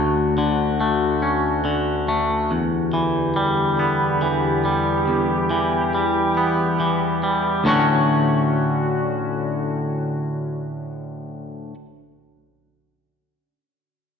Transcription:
Already playing: D2 D3 A3 C#4 F#4
0.38 D3
0.81 A3
1.22 C#4
1.65 D3
2.08 A3
2.51 E2 D3 G4
2.93 E3
3.36 G3
3.79 B3
4.22 E3
4.65 G3
5.08 E2 E3
5.50 E3
5.94 G3
6.37 B3
6.80 E3
7.23 G3
7.64 D2 A2 D3 A3 C#4 F#4
7.68 F#4

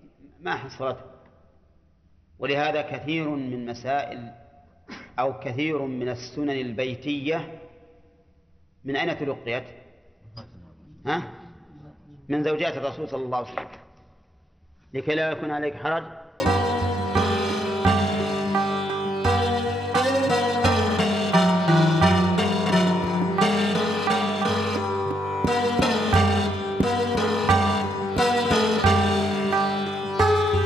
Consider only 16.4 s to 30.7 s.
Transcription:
Already playing: G2 G3
16.40 D3
16.46 A#3, tabla na, tabla ge
16.81 tabla ge
16.97 G3
17.15 G#3 G4, tabla na, tabla ge
17.50 G4, tabla te
17.58 G3
17.84 D3 G3, tabla na, tabla ge
18.20 G4
18.45 G3
18.55 G4, tabla na
18.89 G4, tabla na
19.05 G3
19.24 A#3, tabla na, tabla ge
19.66 G2
19.94 C4, tabla na
20.25 D3
20.30 A#3
20.64 G#3, tabla na, tabla ge
20.86 G3
20.99 G3
21.33 F3, tabla na
21.46 G3
21.68 D#3, tabla na
22.01 F3, tabla na, tabla ge
22.07 G2
22.38 G3
22.66 D3 G3, tabla te
22.72 F3
22.87 tabla te
23.04 G4, tabla ke
23.22 tabla te
23.27 G3
23.38 G3, tabla na
23.75 G#3
23.86 G3
24.07 G3, tabla na
24.42 G#3, tabla na
24.47 G2
24.76 G4, tabla te
25.05 D3
25.11 tabla te
25.44 A#3, tabla ke
25.64 G3
25.79 G#3, tabla ke
26.13 G3, tabla na, tabla ge
26.22 G3
26.47 G4
26.80 G2 A#3, tabla ke
27.15 G#3, tabla ke
27.42 D3
27.49 G3, tabla na, tabla ge
27.83 G4
28.01 G3
28.17 A#3, tabla ke
28.45 A#3
28.51 G#3, tabla ke
28.61 G3
28.79 G#3
28.84 D3 G3 G4, tabla na, tabla ge
29.21 G4
29.44 G3
29.53 G4, tabla na
29.86 G4
30.03 G3
30.19 G#4, tabla na, tabla ge
30.53 G4, tabla ge
30.61 G2

